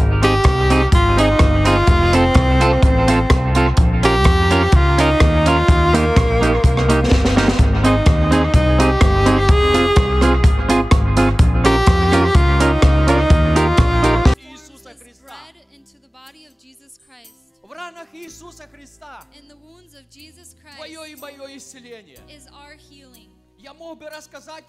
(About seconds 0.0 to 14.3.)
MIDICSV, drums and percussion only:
0, 0, Header, 1, 2, 480
1, 0, Start_track
1, 0, Key_signature, -4, "major"
1, 0, Tempo, 475813
1, 1893, Time_signature, 4, 2, 24, 8
1, 14464, End_track
2, 0, Start_track
2, 0, Title_t, "Drums"
2, 229, Note_on_c, 9, 42, 76
2, 330, Note_off_c, 9, 42, 0
2, 442, Note_on_c, 9, 42, 73
2, 451, Note_on_c, 9, 36, 104
2, 452, Note_on_c, 9, 37, 103
2, 543, Note_off_c, 9, 42, 0
2, 552, Note_off_c, 9, 36, 0
2, 553, Note_off_c, 9, 37, 0
2, 710, Note_on_c, 9, 42, 72
2, 811, Note_off_c, 9, 42, 0
2, 930, Note_on_c, 9, 36, 104
2, 931, Note_on_c, 9, 42, 69
2, 1030, Note_off_c, 9, 36, 0
2, 1031, Note_off_c, 9, 42, 0
2, 1195, Note_on_c, 9, 42, 92
2, 1296, Note_off_c, 9, 42, 0
2, 1405, Note_on_c, 9, 37, 104
2, 1405, Note_on_c, 9, 42, 72
2, 1413, Note_on_c, 9, 36, 97
2, 1506, Note_off_c, 9, 37, 0
2, 1506, Note_off_c, 9, 42, 0
2, 1513, Note_off_c, 9, 36, 0
2, 1667, Note_on_c, 9, 42, 80
2, 1768, Note_off_c, 9, 42, 0
2, 1888, Note_on_c, 9, 42, 71
2, 1891, Note_on_c, 9, 36, 97
2, 1989, Note_off_c, 9, 42, 0
2, 1992, Note_off_c, 9, 36, 0
2, 2150, Note_on_c, 9, 42, 82
2, 2251, Note_off_c, 9, 42, 0
2, 2365, Note_on_c, 9, 42, 75
2, 2372, Note_on_c, 9, 36, 112
2, 2375, Note_on_c, 9, 37, 105
2, 2466, Note_off_c, 9, 42, 0
2, 2473, Note_off_c, 9, 36, 0
2, 2476, Note_off_c, 9, 37, 0
2, 2632, Note_on_c, 9, 42, 79
2, 2733, Note_off_c, 9, 42, 0
2, 2850, Note_on_c, 9, 36, 108
2, 2852, Note_on_c, 9, 42, 71
2, 2951, Note_off_c, 9, 36, 0
2, 2953, Note_off_c, 9, 42, 0
2, 3108, Note_on_c, 9, 42, 96
2, 3208, Note_off_c, 9, 42, 0
2, 3328, Note_on_c, 9, 37, 116
2, 3329, Note_on_c, 9, 42, 76
2, 3332, Note_on_c, 9, 36, 97
2, 3429, Note_off_c, 9, 37, 0
2, 3430, Note_off_c, 9, 42, 0
2, 3433, Note_off_c, 9, 36, 0
2, 3581, Note_on_c, 9, 42, 70
2, 3682, Note_off_c, 9, 42, 0
2, 3801, Note_on_c, 9, 42, 81
2, 3808, Note_on_c, 9, 36, 110
2, 3902, Note_off_c, 9, 42, 0
2, 3909, Note_off_c, 9, 36, 0
2, 4068, Note_on_c, 9, 42, 90
2, 4169, Note_off_c, 9, 42, 0
2, 4280, Note_on_c, 9, 42, 81
2, 4290, Note_on_c, 9, 36, 103
2, 4290, Note_on_c, 9, 37, 110
2, 4381, Note_off_c, 9, 42, 0
2, 4391, Note_off_c, 9, 36, 0
2, 4391, Note_off_c, 9, 37, 0
2, 4547, Note_on_c, 9, 42, 69
2, 4648, Note_off_c, 9, 42, 0
2, 4762, Note_on_c, 9, 42, 73
2, 4767, Note_on_c, 9, 36, 109
2, 4863, Note_off_c, 9, 42, 0
2, 4868, Note_off_c, 9, 36, 0
2, 5029, Note_on_c, 9, 42, 99
2, 5130, Note_off_c, 9, 42, 0
2, 5249, Note_on_c, 9, 37, 122
2, 5249, Note_on_c, 9, 42, 76
2, 5253, Note_on_c, 9, 36, 104
2, 5350, Note_off_c, 9, 37, 0
2, 5350, Note_off_c, 9, 42, 0
2, 5353, Note_off_c, 9, 36, 0
2, 5508, Note_on_c, 9, 42, 80
2, 5609, Note_off_c, 9, 42, 0
2, 5734, Note_on_c, 9, 36, 107
2, 5738, Note_on_c, 9, 42, 73
2, 5835, Note_off_c, 9, 36, 0
2, 5839, Note_off_c, 9, 42, 0
2, 5997, Note_on_c, 9, 42, 82
2, 6098, Note_off_c, 9, 42, 0
2, 6218, Note_on_c, 9, 42, 76
2, 6219, Note_on_c, 9, 36, 124
2, 6228, Note_on_c, 9, 37, 111
2, 6319, Note_off_c, 9, 36, 0
2, 6319, Note_off_c, 9, 42, 0
2, 6329, Note_off_c, 9, 37, 0
2, 6485, Note_on_c, 9, 42, 74
2, 6586, Note_off_c, 9, 42, 0
2, 6696, Note_on_c, 9, 36, 100
2, 6704, Note_on_c, 9, 42, 66
2, 6797, Note_off_c, 9, 36, 0
2, 6805, Note_off_c, 9, 42, 0
2, 6833, Note_on_c, 9, 37, 61
2, 6934, Note_off_c, 9, 37, 0
2, 6957, Note_on_c, 9, 42, 101
2, 7058, Note_off_c, 9, 42, 0
2, 7177, Note_on_c, 9, 36, 96
2, 7178, Note_on_c, 9, 38, 59
2, 7278, Note_off_c, 9, 36, 0
2, 7279, Note_off_c, 9, 38, 0
2, 7310, Note_on_c, 9, 38, 52
2, 7411, Note_off_c, 9, 38, 0
2, 7436, Note_on_c, 9, 38, 80
2, 7537, Note_off_c, 9, 38, 0
2, 7546, Note_on_c, 9, 38, 93
2, 7646, Note_off_c, 9, 38, 0
2, 7655, Note_on_c, 9, 36, 111
2, 7655, Note_on_c, 9, 42, 72
2, 7756, Note_off_c, 9, 36, 0
2, 7756, Note_off_c, 9, 42, 0
2, 7914, Note_on_c, 9, 42, 83
2, 8014, Note_off_c, 9, 42, 0
2, 8129, Note_on_c, 9, 42, 76
2, 8134, Note_on_c, 9, 36, 124
2, 8139, Note_on_c, 9, 37, 105
2, 8230, Note_off_c, 9, 42, 0
2, 8235, Note_off_c, 9, 36, 0
2, 8240, Note_off_c, 9, 37, 0
2, 8392, Note_on_c, 9, 42, 72
2, 8493, Note_off_c, 9, 42, 0
2, 8612, Note_on_c, 9, 36, 106
2, 8616, Note_on_c, 9, 42, 69
2, 8712, Note_off_c, 9, 36, 0
2, 8717, Note_off_c, 9, 42, 0
2, 8876, Note_on_c, 9, 42, 102
2, 8977, Note_off_c, 9, 42, 0
2, 9088, Note_on_c, 9, 37, 120
2, 9089, Note_on_c, 9, 42, 76
2, 9093, Note_on_c, 9, 36, 97
2, 9189, Note_off_c, 9, 37, 0
2, 9190, Note_off_c, 9, 42, 0
2, 9194, Note_off_c, 9, 36, 0
2, 9344, Note_on_c, 9, 42, 85
2, 9445, Note_off_c, 9, 42, 0
2, 9569, Note_on_c, 9, 42, 74
2, 9572, Note_on_c, 9, 36, 114
2, 9670, Note_off_c, 9, 42, 0
2, 9672, Note_off_c, 9, 36, 0
2, 9830, Note_on_c, 9, 42, 80
2, 9931, Note_off_c, 9, 42, 0
2, 10047, Note_on_c, 9, 42, 80
2, 10053, Note_on_c, 9, 36, 116
2, 10057, Note_on_c, 9, 37, 117
2, 10148, Note_off_c, 9, 42, 0
2, 10154, Note_off_c, 9, 36, 0
2, 10158, Note_off_c, 9, 37, 0
2, 10303, Note_on_c, 9, 37, 58
2, 10311, Note_on_c, 9, 42, 70
2, 10403, Note_off_c, 9, 37, 0
2, 10412, Note_off_c, 9, 42, 0
2, 10530, Note_on_c, 9, 36, 109
2, 10531, Note_on_c, 9, 42, 74
2, 10631, Note_off_c, 9, 36, 0
2, 10632, Note_off_c, 9, 42, 0
2, 10790, Note_on_c, 9, 42, 100
2, 10890, Note_off_c, 9, 42, 0
2, 11008, Note_on_c, 9, 37, 113
2, 11008, Note_on_c, 9, 42, 73
2, 11013, Note_on_c, 9, 36, 106
2, 11109, Note_off_c, 9, 37, 0
2, 11109, Note_off_c, 9, 42, 0
2, 11114, Note_off_c, 9, 36, 0
2, 11265, Note_on_c, 9, 42, 82
2, 11366, Note_off_c, 9, 42, 0
2, 11490, Note_on_c, 9, 42, 69
2, 11492, Note_on_c, 9, 36, 118
2, 11591, Note_off_c, 9, 42, 0
2, 11593, Note_off_c, 9, 36, 0
2, 11749, Note_on_c, 9, 42, 80
2, 11850, Note_off_c, 9, 42, 0
2, 11968, Note_on_c, 9, 42, 69
2, 11975, Note_on_c, 9, 36, 108
2, 11978, Note_on_c, 9, 37, 109
2, 12069, Note_off_c, 9, 42, 0
2, 12076, Note_off_c, 9, 36, 0
2, 12079, Note_off_c, 9, 37, 0
2, 12228, Note_on_c, 9, 37, 65
2, 12236, Note_on_c, 9, 42, 72
2, 12329, Note_off_c, 9, 37, 0
2, 12337, Note_off_c, 9, 42, 0
2, 12454, Note_on_c, 9, 42, 72
2, 12455, Note_on_c, 9, 36, 107
2, 12555, Note_off_c, 9, 42, 0
2, 12556, Note_off_c, 9, 36, 0
2, 12715, Note_on_c, 9, 42, 100
2, 12816, Note_off_c, 9, 42, 0
2, 12936, Note_on_c, 9, 37, 110
2, 12936, Note_on_c, 9, 42, 78
2, 12939, Note_on_c, 9, 36, 91
2, 13037, Note_off_c, 9, 37, 0
2, 13037, Note_off_c, 9, 42, 0
2, 13040, Note_off_c, 9, 36, 0
2, 13193, Note_on_c, 9, 42, 77
2, 13294, Note_off_c, 9, 42, 0
2, 13419, Note_on_c, 9, 42, 74
2, 13420, Note_on_c, 9, 36, 114
2, 13520, Note_off_c, 9, 42, 0
2, 13521, Note_off_c, 9, 36, 0
2, 13681, Note_on_c, 9, 42, 83
2, 13781, Note_off_c, 9, 42, 0
2, 13895, Note_on_c, 9, 42, 82
2, 13902, Note_on_c, 9, 36, 117
2, 13905, Note_on_c, 9, 37, 101
2, 13995, Note_off_c, 9, 42, 0
2, 14003, Note_off_c, 9, 36, 0
2, 14006, Note_off_c, 9, 37, 0
2, 14160, Note_on_c, 9, 42, 74
2, 14261, Note_off_c, 9, 42, 0
2, 14379, Note_on_c, 9, 36, 96
2, 14381, Note_on_c, 9, 38, 58
2, 14464, Note_off_c, 9, 36, 0
2, 14464, Note_off_c, 9, 38, 0
2, 14464, End_track
0, 0, End_of_file